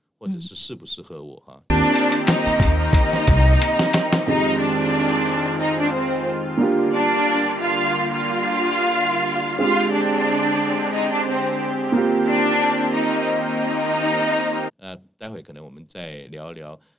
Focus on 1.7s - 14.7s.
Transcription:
1.70 1.80 D#2 loud
1.70 4.25 D#3 medium
1.70 3.89 A#3 medium
1.70 4.25 A#3 medium
1.70 3.90 C4 medium
1.70 4.23 C4 medium
1.70 2.23 D4 loud
1.70 3.91 F4 medium
1.70 3.92 G4 medium
1.70 4.23 G4 medium
1.70 2.24 D5 medium
1.95 closed hi-hat medium
2.12 closed hi-hat medium
2.27 2.76 D#4 medium
2.27 2.76 D#5 medium
2.27 finger snap medium
2.27 snare loud
2.27 closed hi-hat medium
2.46 muted upright bass stroke soft
2.60 2.87 D#2 medium
2.60 kick medium
2.60 closed hi-hat medium
2.79 4.23 D#4 medium
2.79 4.23 D#5 medium
2.93 kick loud
2.93 closed hi-hat loud
3.13 snare soft
3.27 3.54 C2 medium
3.27 kick medium
3.27 closed hi-hat medium
3.62 finger snap medium
3.62 closed hi-hat loud
3.79 snare medium
3.93 snare loud
3.93 closed hi-hat medium
4.13 snare loud
4.27 6.56 F2 medium
4.27 6.58 D#3 medium
4.27 6.58 G#3 medium
4.27 6.57 G#3 medium
4.27 6.58 C4 medium
4.27 4.58 D#4 loud
4.27 9.57 F4 medium
4.27 4.58 D#5 medium
4.31 6.58 D#3 medium
4.31 6.59 G4 medium
4.60 5.56 D4 medium
4.60 5.57 D5 medium
5.60 5.77 D#4 medium
5.60 5.77 D#5 medium
5.80 5.93 D4 medium
5.80 5.93 D5 medium
5.93 6.24 C4 medium
5.93 6.24 C5 medium
6.57 9.57 D3 medium
6.57 9.57 G3 medium
6.57 9.22 A#3 medium
6.57 9.57 A#3 medium
6.57 9.23 D4 medium
6.57 9.24 F4 medium
6.63 9.24 G4 medium
6.94 7.57 D4 loud
6.94 7.57 D5 medium
7.61 8.09 F4 medium
7.61 8.10 F5 medium
8.12 9.57 F4 medium
8.12 9.57 F5 medium
9.59 11.91 D3 medium
9.59 11.89 G#3 medium
9.59 11.91 G#3 medium
9.59 14.70 C4 medium
9.59 11.90 C4 medium
9.59 11.91 D4 medium
9.59 9.91 F4 loud
9.59 14.70 G4 medium
9.59 9.91 F5 medium
9.64 11.92 G4 medium
9.93 10.89 D4 medium
9.93 10.90 D5 medium
10.93 11.10 D#4 medium
10.93 11.10 D#5 medium
11.12 11.26 D4 medium
11.12 11.26 D5 medium
11.27 11.57 C4 medium
11.27 11.58 C5 medium
11.92 14.70 D#3 medium
11.92 14.56 A#3 medium
11.92 14.70 A#3 medium
11.92 14.57 C4 medium
11.92 14.58 F4 medium
11.98 14.59 G4 medium
12.27 12.90 D4 loud
12.27 12.90 D5 medium
12.94 13.43 D#4 medium
12.94 13.43 D#5 medium
13.45 14.70 D#4 medium
13.45 14.70 D#5 medium

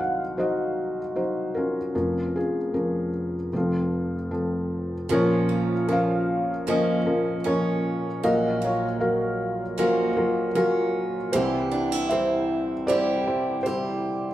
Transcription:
0.00 1.90 C2 soft
0.00 1.90 D#3 soft
0.00 0.37 F#3 medium
0.00 0.38 D#4 soft
0.00 0.35 F#4 medium
0.00 0.38 C5 medium
0.00 0.39 D#5 medium
0.00 1.95 F5 medium
0.00 0.35 F#5 medium
0.37 0.99 F#3 medium
0.37 0.99 D#4 soft
0.37 1.92 F#4 medium
0.37 0.99 C5 medium
0.37 1.19 D#5 medium
1.15 1.77 F#3 medium
1.15 1.77 D#4 soft
1.15 1.77 C5 medium
1.55 1.93 C#4 soft
1.55 2.36 F4 soft
1.55 1.94 A#4 medium
1.95 3.48 F1 soft
1.95 3.48 F2 soft
1.95 2.56 F3 soft
1.95 2.36 C#4 soft
1.95 2.56 A#4 medium
2.36 2.72 C#4 soft
2.36 3.50 F4 soft
2.36 3.09 G#4 medium
2.74 3.35 F3 medium
2.74 3.35 C#4 soft
2.74 3.35 A#4 medium
3.53 5.07 F1 soft
3.53 5.07 F2 soft
3.53 4.15 F3 soft
3.53 3.55 C4 soft
3.53 4.30 C4 medium
3.53 5.08 F4 medium
3.53 4.15 A4 medium
4.31 4.93 F3 soft
4.31 4.93 C4 soft
4.31 4.93 A4 medium
5.09 8.19 A#1 soft
5.09 8.20 A#2 soft
5.09 5.88 F3 medium
5.09 5.72 F3 medium
5.09 6.68 C#4 medium
5.09 5.72 C#4 medium
5.09 5.73 A#4 medium
5.13 6.65 F4 medium
5.13 5.93 C#5 medium
5.49 6.67 A#3 soft
5.88 6.50 F3 medium
5.88 6.67 F3 soft
5.88 6.50 C#4 medium
5.88 6.50 A#4 medium
5.93 6.65 F5 medium
6.67 8.23 F3 soft
6.67 6.98 F3 medium
6.67 8.31 A#3 soft
6.67 6.98 C#4 medium
6.67 7.43 C#4 medium
6.67 6.98 A#4 medium
6.67 7.48 D#5 medium
7.06 7.37 F3 medium
7.06 7.37 C#4 soft
7.06 7.37 A#4 medium
7.44 8.07 F3 medium
7.44 8.22 C#4 medium
7.44 8.06 C#4 medium
7.44 8.06 A#4 medium
7.44 8.19 C#5 medium
8.23 11.29 A#1 soft
8.23 11.29 A#2 medium
8.23 8.84 F#3 medium
8.23 9.78 C#4 medium
8.23 9.75 F#4 medium
8.23 8.84 A#4 medium
8.23 8.63 D#5 medium
8.23 8.84 F5 medium
8.62 9.77 A#3 soft
8.62 10.14 C#5 medium
8.67 9.77 F4 soft
9.00 9.61 F#3 medium
9.00 9.62 A#4 medium
9.00 9.61 F5 medium
9.78 11.33 F3 medium
9.78 10.09 F#3 medium
9.78 11.41 A#3 soft
9.78 10.54 C#4 medium
9.78 10.09 F4 medium
9.78 10.09 A#4 medium
10.17 10.47 F#3 medium
10.17 10.47 F4 medium
10.17 10.47 A#4 medium
10.55 11.16 F#3 medium
10.55 11.41 C#4 medium
10.55 11.16 F4 medium
10.55 11.17 A#4 medium
11.32 14.34 C2 medium
11.32 14.34 C3 medium
11.32 14.34 E3 medium
11.32 11.95 G3 medium
11.32 12.10 E4 medium
11.32 12.88 G4 medium
11.32 12.06 C5 medium
11.72 11.92 D4 soft
11.92 12.88 E4 soft
12.09 12.72 G3 medium
12.09 12.87 C4 medium
12.09 12.72 E4 medium
12.09 12.72 C5 medium
12.09 12.90 E5 medium
12.87 13.18 G3 medium
12.87 14.34 C4 soft
12.87 13.18 E4 medium
12.87 14.34 E4 medium
12.87 13.65 G4 medium
12.87 13.18 C5 medium
12.87 13.61 D5 medium
12.92 14.34 G4 medium
13.27 13.57 G3 medium
13.27 13.57 E4 medium
13.27 13.58 C5 medium
13.63 14.27 G3 medium
13.63 14.27 E4 medium
13.63 14.34 G4 medium
13.63 13.65 C5 medium
13.63 14.27 C5 medium

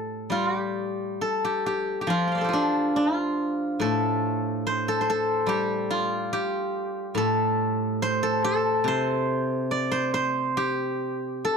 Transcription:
0.00 1.19 A2 soft
0.00 0.31 G4 medium
0.00 1.21 A4 soft
0.30 2.95 G3 medium
0.30 0.57 F4 medium
0.57 1.44 G4 medium
1.21 2.41 A4 medium
1.45 1.66 G4 medium
1.66 2.01 G4 medium
2.01 2.44 G4 medium
2.07 4.64 F3 medium
2.07 2.48 F4 medium
2.28 3.83 G5 soft
2.32 4.20 D5 soft
2.32 3.99 F5 soft
2.38 3.81 A4 soft
2.38 4.36 C5 soft
2.44 4.80 G4 soft
2.49 2.96 F4 medium
2.53 5.33 D4 medium
2.96 5.49 F4 medium
3.80 6.30 A2 medium
3.80 4.88 A4 medium
4.67 5.01 C5 medium
4.88 5.09 A4 medium
5.01 6.99 C5 medium
5.10 7.17 A4 medium
5.46 7.98 G3 medium
5.46 6.32 G4 medium
5.91 8.43 F4 medium
6.33 8.68 G4 medium
7.15 8.84 A2 medium
7.15 8.22 A4 medium
8.02 8.87 C5 loud
8.23 8.44 A4 medium
8.44 10.64 A4 medium
8.84 11.43 C3 medium
8.84 9.91 C5 loud
9.71 11.56 D5 medium
9.92 10.13 C5 medium
10.14 11.56 C5 medium
10.57 11.56 G4 medium
11.45 11.56 A4 medium

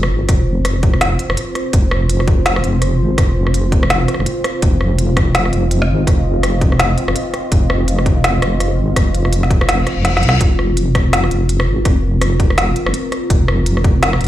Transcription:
0.00 0.12 F1 medium
0.00 14.28 C4 medium
0.00 14.28 F4 medium
0.00 4.83 C5 medium
0.00 cross-stick medium
0.10 0.27 G#1 loud
0.29 1.18 F1 loud
0.29 kick loud
0.29 cross-stick medium
0.29 closed hi-hat medium
0.65 cross-stick medium
0.65 closed hi-hat medium
0.83 kick loud
0.83 closed hi-hat soft
0.94 cross-stick soft
1.01 snare loud
1.01 closed hi-hat medium
1.19 closed hi-hat soft
1.29 1.36 F1 medium
1.29 cross-stick medium
1.37 closed hi-hat medium
1.55 cross-stick medium
1.55 closed hi-hat soft
1.73 2.63 F1 loud
1.73 kick loud
1.73 closed hi-hat medium
1.91 cross-stick medium
2.09 closed hi-hat medium
2.20 cross-stick medium
2.28 kick loud
2.28 closed hi-hat soft
2.46 snare loud
2.46 closed hi-hat medium
2.56 cross-stick medium
2.64 3.01 F1 medium
2.64 closed hi-hat soft
2.82 cross-stick medium
2.82 closed hi-hat medium
3.00 3.17 G#1 loud
3.18 4.07 F1 loud
3.18 kick loud
3.18 cross-stick medium
3.18 closed hi-hat medium
3.47 cross-stick soft
3.54 closed hi-hat medium
3.72 kick loud
3.72 closed hi-hat soft
3.83 cross-stick medium
3.90 snare loud
3.90 closed hi-hat medium
4.08 cross-stick soft
4.08 closed hi-hat soft
4.14 cross-stick soft
4.19 4.26 F1 medium
4.19 cross-stick soft
4.26 closed hi-hat medium
4.44 cross-stick medium
4.44 closed hi-hat soft
4.62 5.52 F1 loud
4.62 kick loud
4.62 closed hi-hat medium
4.81 10.61 D#5 medium
4.81 cross-stick medium
4.99 closed hi-hat medium
5.17 kick loud
5.17 cross-stick medium
5.17 closed hi-hat soft
5.35 snare loud
5.35 closed hi-hat medium
5.45 cross-stick soft
5.53 5.90 F1 medium
5.53 closed hi-hat soft
5.71 closed hi-hat medium
5.82 cross-stick medium
5.89 6.06 G#1 loud
6.07 6.97 F1 loud
6.07 kick loud
6.07 cross-stick soft
6.07 closed hi-hat medium
6.43 cross-stick medium
6.43 closed hi-hat medium
6.61 kick loud
6.61 closed hi-hat soft
6.72 cross-stick medium
6.79 snare loud
6.79 closed hi-hat medium
6.98 closed hi-hat soft
7.08 7.15 F1 medium
7.08 cross-stick medium
7.16 closed hi-hat medium
7.34 cross-stick medium
7.34 closed hi-hat soft
7.52 8.41 F1 loud
7.52 kick loud
7.52 closed hi-hat medium
7.70 cross-stick medium
7.88 closed hi-hat medium
7.99 cross-stick medium
8.06 kick loud
8.06 closed hi-hat soft
8.24 snare loud
8.24 closed hi-hat medium
8.42 8.79 F1 medium
8.42 cross-stick medium
8.42 closed hi-hat soft
8.60 cross-stick medium
8.60 closed hi-hat medium
8.78 8.95 G#1 loud
8.96 9.86 F1 loud
8.96 kick loud
8.96 cross-stick medium
8.96 closed hi-hat medium
9.15 closed hi-hat soft
9.25 cross-stick medium
9.33 closed hi-hat medium
9.43 snare soft
9.50 kick loud
9.50 closed hi-hat soft
9.61 cross-stick medium
9.69 snare loud
9.69 closed hi-hat medium
9.69 reverse cymbal medium
9.87 cross-stick medium
9.87 closed hi-hat soft
9.97 10.24 F1 medium
10.05 snare medium
10.05 closed hi-hat medium
10.17 snare medium
10.22 10.40 C2 medium
10.22 closed hi-hat soft
10.29 snare loud
10.41 11.30 F1 loud
10.41 kick loud
10.41 closed hi-hat medium
10.59 cross-stick medium
10.75 14.28 A#4 medium
10.75 closed hi-hat medium
10.95 kick loud
10.95 cross-stick medium
10.95 closed hi-hat soft
11.13 snare loud
11.13 closed hi-hat medium
11.24 cross-stick medium
11.31 11.69 F1 medium
11.31 closed hi-hat soft
11.49 closed hi-hat medium
11.60 cross-stick medium
11.67 11.84 G#1 loud
11.85 12.75 F1 loud
11.85 kick loud
11.85 cross-stick soft
11.85 closed hi-hat medium
12.21 cross-stick medium
12.21 closed hi-hat medium
12.40 kick loud
12.40 closed hi-hat soft
12.50 cross-stick medium
12.58 snare loud
12.58 closed hi-hat medium
12.76 closed hi-hat soft
12.86 12.93 F1 medium
12.86 cross-stick medium
12.94 closed hi-hat medium
13.12 cross-stick medium
13.12 closed hi-hat soft
13.30 14.20 F1 loud
13.30 kick loud
13.30 closed hi-hat medium
13.48 cross-stick medium
13.66 closed hi-hat medium
13.77 cross-stick medium
13.84 kick loud
13.84 closed hi-hat soft
14.03 snare loud
14.03 closed hi-hat medium
14.13 cross-stick medium
14.20 14.28 F1 medium
14.20 closed hi-hat soft
14.24 closed hi-hat soft

